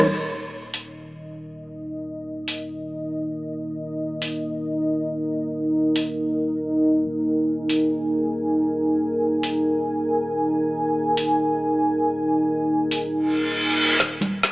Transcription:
0.08 D#1 D#4 A#4 D#5
0.74 open hi-hat
2.48 open hi-hat
4.22 open hi-hat
5.96 open hi-hat
7.04 D#1 G#5
7.69 open hi-hat
9.43 open hi-hat
11.17 open hi-hat
12.91 open hi-hat
13.13 reverse cymbal
13.99 D#1 D#4 A#4 D#5, kick, snare, closed hi-hat, riser
14.21 closed hi-hat, high conga
14.43 kick, snare, closed hi-hat

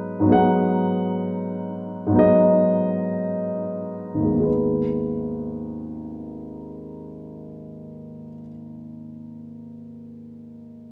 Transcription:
Already playing: G#2 F#3 B3 D#4 G#4 B4
0.20 G#2 F#3
0.26 B3 D#4
0.31 G#4 F#5
2.07 G#2 F#3
2.12 B3 D#4
2.18 G#4 D#5
4.14 G#1
4.20 D#2
4.24 G#3
4.30 B3
4.34 D#4
4.40 G#4 B4

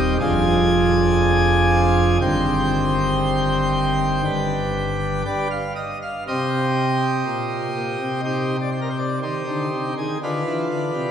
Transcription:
Already playing: D#1 D#2 G3 C4 G4 D#5
0.20 F1 F2 F3 D4 G#4 G#5
2.21 G1 G2 D#3 C4 C5 G5
4.25 G1 G2 D3 D4 B4
5.25 G4 B4 D5
5.51 F5
5.76 D#5
6.02 F5
6.28 C3 G4 C5 D#5
7.26 A#2
7.76 A#2
8.01 C3
8.25 D#4 G4 C5
8.62 D5
8.72 C5
8.82 A#4
8.90 C5
8.99 D5
9.23 D#3 D#4 G4 C5
9.47 D3
9.74 C3
9.98 D#3 G#4
10.23 D3 D4 F4 B4
10.47 E3
10.71 D3
10.94 C3

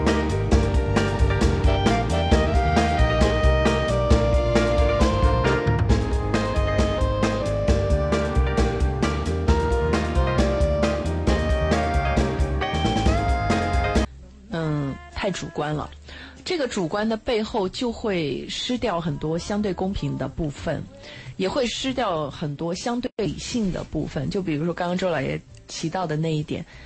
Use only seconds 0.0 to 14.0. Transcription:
Already playing: D2 G3 A#3 D#4 C5 C6
0.07 D#4 G4 A#4 D#5, snare, closed hi-hat
0.29 G#1 D#4 G4 A#4, closed hi-hat
0.51 G1 D3 D4 G4 A#4 A#5, kick, snare, closed hi-hat
0.63 closed hi-hat
0.74 D4 G4 A#4, kick, closed hi-hat
0.86 G1
0.96 D4 G4 A#4 D5, snare, closed hi-hat
1.08 closed hi-hat
1.19 G1 D4 G4 A#4, kick, closed hi-hat
1.30 G4 A#4 D5
1.41 F1 D4 G4 A#4, kick, snare, closed hi-hat
1.64 G1 D4 G4 A#4 D5 E5 G5, kick, closed hi-hat
1.78 G3 G4
1.86 A#1 G#3 D4 G4 G#4 A#4 D5, snare, closed hi-hat
1.91 F5
1.95 A#3 A#4
2.02 C4 C5
2.09 E2 D4 G4 A#4 D5 E5 G5, closed hi-hat
2.17 D#4 D#5
2.26 F4 F5
2.31 D#2 D#3 G3 D#4 G4 A#4 D#5 G5, kick, snare, closed hi-hat
2.47 E5
2.54 D#4 G4 A#4 F5, kick, closed hi-hat
2.65 D#2
2.76 D#4 G4 A#4 D#5, snare, closed hi-hat
2.88 closed hi-hat
2.99 A#1 D#4 G4 A#4 D#5, kick, closed hi-hat
3.10 G4 A#4 D#5
3.21 D#4 G4 G#4 A#4 C5 D#5, kick, snare, closed hi-hat
3.43 C2 D#4 G4 A#4, kick, closed hi-hat
3.65 D#4 G4 A#4 D#5, snare, closed hi-hat
3.88 B1 D#4 G4 A#4 D5, snare, closed hi-hat
4.09 A#1 D3 F3 A#3 D4 F4 A#4 F5, kick, snare, closed hi-hat
4.33 D4 F4 A#4, kick, closed hi-hat
4.44 A#1
4.55 D4 F4 A#4 D5, snare, closed hi-hat
4.67 closed hi-hat
4.77 G#1 D3 A#3 D4 F4 A#4, kick, closed hi-hat
4.89 F4 A#4 D5
5.00 D4 F4 A#4 C5, kick, snare, closed hi-hat
5.11 G1
5.22 G#1 D3 A#3 D4 F4 A#4, kick, closed hi-hat
5.33 A#1
5.44 C2 D3 A#3 D4 D#4 F4 G4 A#4 D5, snare
5.66 D2 D4 F4 A#4, mid tom
5.78 A#1, floor tom
5.88 G#1 D#3 G#3 C4 D#4 G#4, kick, snare, closed hi-hat
6.01 closed hi-hat
6.11 C4 D#4 G#4, kick, closed hi-hat
6.22 G#1
6.34 G#4 C5 D#5, snare, closed hi-hat
6.45 closed hi-hat
6.55 G1 C4 D#4 G#4 D#5, kick, closed hi-hat
6.67 G#4 C5 D#5
6.77 C4 D#4 G#4, kick, snare, closed hi-hat
6.98 G#1 C4 D#4 G#4 C5, kick, closed hi-hat
7.22 C4 D#4 G#4 C5 D#5, snare, closed hi-hat
7.43 G#1 C4 D#4 G#4 D5, closed hi-hat
7.68 G1 D3 G3 A#3 D4 G4, kick, snare, closed hi-hat
7.90 D2 A#3 D4 G4, kick, closed hi-hat
8.12 A#3 D4 G4 A#4 D5, snare, closed hi-hat
8.25 closed hi-hat
8.35 C2 A#3 D4 G4, kick, closed hi-hat
8.47 G4 A#4 D5
8.57 A#1 A#3 D4 G4, kick, snare, closed hi-hat
8.80 C2 A#3 D4 G4, kick, closed hi-hat
9.03 D2 A#3 D4 G4 A#4 D5, snare, closed hi-hat
9.26 E2 A#3 D4 G4, snare, closed hi-hat
9.47 D#2 A#2 F3 G3 D#4 F4 G4 A#4, kick, snare, closed hi-hat
9.60 closed hi-hat
9.70 D#4 F4 G4, kick, closed hi-hat
9.82 D#2
9.93 D#4 F4 G4 D#5, snare, closed hi-hat
10.05 closed hi-hat
10.15 C2 D#4 F4 G4 C5, kick, closed hi-hat
10.27 F4 G4 D#5
10.38 D#4 F4 G4 D5, kick, snare, closed hi-hat
10.60 D2 D#4 F4 G4, kick, closed hi-hat
10.82 D#4 F4 G4 D#5, snare, closed hi-hat
11.04 E2 D#4 F4 G4, closed hi-hat
11.27 D#2 D#3 C#4 D#4 G4 G#4 C5 D#5, kick, snare, closed hi-hat
11.39 closed hi-hat
11.49 C#4 D#4 G4, kick, closed hi-hat
11.61 D#2
11.71 C#4 D#4 G4 C#5 D#5 F5, snare, closed hi-hat
11.83 closed hi-hat
11.94 C#2 C#4 D#4 G4, kick, closed hi-hat
12.05 G4 C#5 D#5
12.16 C2 C#4 D#4 G4, kick, snare, closed hi-hat
12.39 C#2 C#4 D#4 G4, kick, closed hi-hat
12.61 C#4 D#4 G4 C#5 D#5 G5
12.73 D#2, snare
12.84 A#1 C#4 D#4 G4, snare
12.96 A1, snare
13.05 G#1 D#3 G#3 C4 D#4 G#4 F5, kick, snare, closed hi-hat
13.17 closed hi-hat
13.28 C4 D#4 G#4, kick, closed hi-hat
13.40 G#1
13.50 F1 C4 D#4 G#4 C5 D#5, snare, closed hi-hat
13.62 closed hi-hat
13.73 C4 D#4 G#4, kick, closed hi-hat
13.84 G1 G#4 C5 D#5
13.95 C4 D#4 G#4 D#5, kick, snare, closed hi-hat

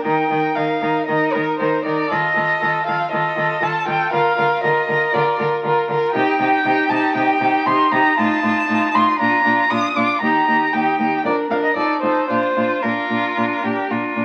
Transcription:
0.04 D#3 D#4 A#4 G5
0.30 D#3 D#4 A#4
0.56 D#3 D#4 A#4 F5
0.81 D#3 D#4 A#4
1.07 D#3 D#4 A#4 D#5
1.33 D#3 D#4 A#4
1.59 D#3 D#4 A#4 C5
1.84 D#3 D#4 A#4 D5
2.10 D#3 F4 A4 D#5
2.35 D#3 F4 A4
2.61 D#3 F4 A4
2.86 D#3 F4 A4 F5
3.11 D#3 F4 A4 D#5
3.37 D#3 F4 A4
3.62 D#3 F4 A4 A5
3.87 D#3 F4 A4 G5
4.12 D3 F4 A#4 F5
4.37 D3 F4 A#4
4.63 D3 F4 A#4 D#5
4.87 D3 F4 A#4
5.13 D3 F4 A#4 D5
5.39 D3 F4 A#4
5.64 D3 F4 A#4
5.89 D3 F4 A#4
6.14 C3 D#4 G4 G5
6.40 C3 D#4 G4
6.65 C3 D#4 G4
6.90 C3 D#4 G4 A5
7.15 C3 D#4 G4 G5
7.41 C3 D#4 G4
7.66 C3 D#4 G4 C6
7.92 C3 D#4 G4 A#5
8.17 A2 D#4 F4 A5
8.42 A2 D#4 F4
8.68 A2 D#4 F4
8.93 A2 D#4 F4 C6
9.19 A#2 D4 F4 A#5
9.44 A#2 D4 F4
9.70 A#2 D4 F4 D#6
9.95 A#2 D4 F4 D6
10.22 D#2 D#4 G4 A#5
10.47 D#2 D#4 G4
10.73 D#2 D#4 G4 G5
10.98 D#2 D#4 G4
11.25 F2 D4 A#4 D5
11.50 F2 D4 A#4 F5
11.64 D#5
11.76 F2 D#4 A4 D5
12.01 F2 D#4 A4 C5
12.28 A#2 D4 F4 C5
12.56 A#2 D4 F4
12.83 A#2 D4 F4 A#4
13.10 A#2 D4
13.37 A#2 D4
13.63 A#2 D4 G4
13.90 A#2 D4 F4
14.16 A#2 D4

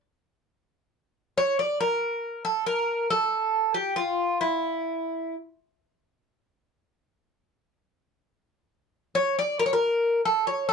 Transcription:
1.38 C#5
1.59 D5
1.81 A#4
2.45 A4
2.66 A#4
3.10 A4
3.74 G4
3.96 F4
4.41 E4
9.15 C#5
9.39 D5
9.59 A#4
9.66 C#5
9.73 A#4
10.25 A4
10.47 C#5
10.69 A4

